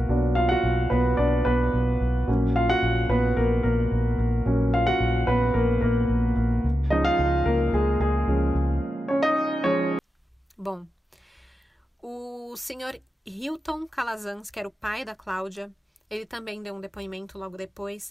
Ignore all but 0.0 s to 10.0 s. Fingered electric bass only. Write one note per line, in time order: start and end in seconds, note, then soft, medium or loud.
0.09 0.54 B1 medium
0.63 0.86 B1 medium
0.91 1.14 B1 medium
1.19 1.41 B1 medium
1.46 1.68 B1 medium
1.74 1.96 B1 medium
2.01 2.23 B1 medium
2.28 2.73 A#1 medium
2.82 3.05 A#1 medium
3.09 3.32 A#1 medium
3.37 3.59 A#1 medium
3.64 3.87 A#1 medium
3.92 4.14 A#1 medium
4.18 4.41 A#1 medium
4.46 4.91 A#1 medium
5.00 5.23 A#1 medium
5.28 5.50 A#1 medium
5.55 5.77 A#1 medium
5.82 6.05 A#1 medium
6.09 6.32 A#1 medium
6.36 6.59 A#1 medium
6.64 7.09 C#2 medium
7.19 7.41 C#2 medium
7.46 7.68 C#2 medium
7.73 7.95 C#2 medium
8.00 8.23 C#2 medium
8.27 8.50 C#2 medium
8.55 8.77 C#2 medium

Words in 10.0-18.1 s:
Bom, o senhor Hilton Calazans, que era o pai da Cláudia, ele também deu um depoimento logo depois.